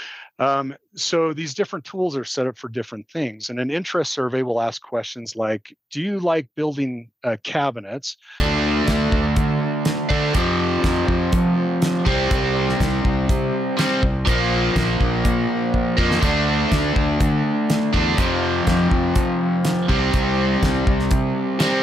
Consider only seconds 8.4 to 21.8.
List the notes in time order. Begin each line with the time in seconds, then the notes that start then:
8.40 D2 D3 A3 D4
8.88 D2, kick, snare, closed hi-hat
9.12 D2, kick
9.36 D3, kick, closed hi-hat
9.85 snare, closed hi-hat
10.09 D3 A3 D4, kick
10.34 F2 C3 F3, kick, closed hi-hat
10.84 F2, kick, snare, closed hi-hat
11.08 F2, kick
11.33 F3, kick, closed hi-hat
11.82 snare, closed hi-hat
12.05 C2 C3 G3 C4, kick
12.31 C2, kick, closed hi-hat
12.69 snare
12.80 C2, kick, snare, closed hi-hat
13.05 C2, kick
13.29 C3, kick, closed hi-hat
13.77 C3 G3 C4, snare, closed hi-hat
14.03 C2, kick
14.25 A#1 A#2 F3 A#3, kick, closed hi-hat
14.75 A#1, kick, snare, closed hi-hat
15.00 A#1, kick
15.25 A#2, kick, closed hi-hat
15.74 kick
15.97 F2 A#2 F3 A#3, kick
16.11 snare
16.21 D2 D3 A3 D4, kick, closed hi-hat
16.72 D2, kick, snare, closed hi-hat
16.96 D2, kick
17.20 D3, kick, closed hi-hat
17.70 snare, closed hi-hat
17.93 E2 D3 A3 D4, kick
18.17 F2 C3 F3, kick, closed hi-hat
18.67 F2, kick, snare, closed hi-hat
18.91 F2, kick
19.16 F3, kick, closed hi-hat
19.65 snare, closed hi-hat
19.88 C2 C3 G3 C4, kick
20.14 C2, kick, closed hi-hat
20.63 C2, kick, snare, closed hi-hat
20.87 C2, kick
20.99 snare
21.11 C3, kick, closed hi-hat
21.59 C3 G3 C4, snare, closed hi-hat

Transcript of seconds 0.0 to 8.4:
Um, so these different tools are set up for different things. And an interest survey will ask questions like, do you like building uh, cabinets